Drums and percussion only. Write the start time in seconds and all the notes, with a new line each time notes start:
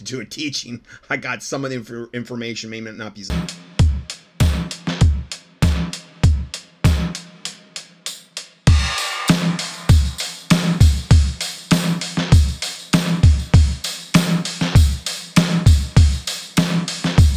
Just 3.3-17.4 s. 3.49 closed hi-hat
3.79 kick, closed hi-hat
4.10 closed hi-hat
4.40 kick, snare, closed hi-hat, tambourine
4.71 closed hi-hat
4.87 snare
5.01 kick, closed hi-hat
5.32 closed hi-hat
5.62 kick, snare, closed hi-hat, tambourine
5.93 closed hi-hat
6.23 kick, closed hi-hat
6.54 closed hi-hat
6.84 kick, snare, closed hi-hat, tambourine
7.15 closed hi-hat
7.45 closed hi-hat
7.76 closed hi-hat
8.06 closed hi-hat, tambourine
8.37 closed hi-hat
8.67 kick, open hi-hat, crash
8.98 open hi-hat, tambourine
9.13 tambourine
9.28 snare, open hi-hat, tambourine
9.59 open hi-hat, tambourine
9.74 tambourine
9.89 kick, open hi-hat, tambourine
10.05 tambourine
10.18 open hi-hat, tambourine
10.35 tambourine
10.50 snare, open hi-hat, tambourine
10.66 tambourine
10.80 kick, open hi-hat, tambourine
10.96 tambourine
11.11 kick, open hi-hat
11.41 open hi-hat, tambourine
11.58 tambourine
11.71 snare, open hi-hat, tambourine
12.01 open hi-hat, tambourine
12.17 snare
12.32 kick, open hi-hat, tambourine
12.48 tambourine
12.62 open hi-hat, tambourine
12.79 tambourine
12.93 snare, open hi-hat, tambourine
13.09 tambourine
13.23 kick, open hi-hat
13.39 tambourine
13.54 kick, open hi-hat
13.84 open hi-hat, tambourine
14.00 tambourine
14.14 snare, open hi-hat, tambourine
14.45 open hi-hat, tambourine
14.60 snare, tambourine
14.75 kick, open hi-hat, tambourine
14.91 tambourine
15.06 open hi-hat, tambourine
15.21 tambourine
15.36 snare, open hi-hat, tambourine
15.51 tambourine
15.66 kick, open hi-hat, tambourine
15.82 tambourine
15.96 kick, open hi-hat
16.12 tambourine
16.27 open hi-hat, tambourine
16.43 tambourine
16.57 snare, open hi-hat, tambourine
16.88 open hi-hat, tambourine
17.04 snare, tambourine
17.18 kick, open hi-hat, tambourine